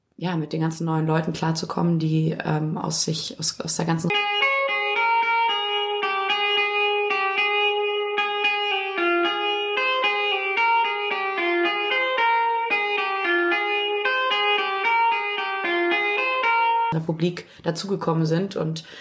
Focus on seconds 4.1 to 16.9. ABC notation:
X:1
M:4/4
L:1/8
Q:1/4=112
K:Fm
V:1 name="Clean electric guitar"
A d A B B A2 G | A A2 G A3 A | A G F A2 c A G | B A G F A c B2 |
A G F A2 c A G | B A G F A c B2 |]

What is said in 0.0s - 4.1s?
ja, mit den ganzen neuen Leuten klarzukommen, die ähm, aus sich, aus, aus der ganzen